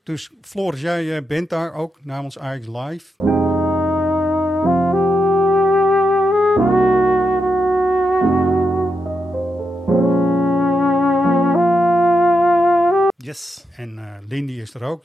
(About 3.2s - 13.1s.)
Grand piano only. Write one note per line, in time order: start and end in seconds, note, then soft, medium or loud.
3.20 6.55 F2 soft
3.20 4.60 C3 soft
3.20 3.41 C5 soft
3.24 6.57 G#3 soft
3.24 6.56 D#4 soft
3.24 6.58 G5 soft
4.62 6.55 C3 soft
4.62 6.57 F3 soft
4.62 6.57 C4 soft
4.62 6.58 F4 soft
6.56 8.22 C2 soft
6.56 8.20 C3 soft
6.56 8.22 A#3 soft
6.56 8.22 D#4 soft
6.56 8.22 F#4 soft
8.21 9.86 F2 soft
8.21 9.86 C3 soft
8.21 9.87 A3 soft
8.21 9.88 D#4 soft
8.26 9.88 F#4 soft
9.06 9.57 D#5 soft
9.34 9.75 C5 soft
9.59 10.02 A4 soft
9.87 13.10 A#2 soft
9.87 11.23 F3 soft
9.87 13.10 G#3 soft
9.87 13.10 C#4 soft
9.87 13.10 C5 soft
11.24 13.10 F3 soft
11.24 13.10 A#3 soft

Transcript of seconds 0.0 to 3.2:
Dus Floris, jij bent daar ook namens Ajax Live.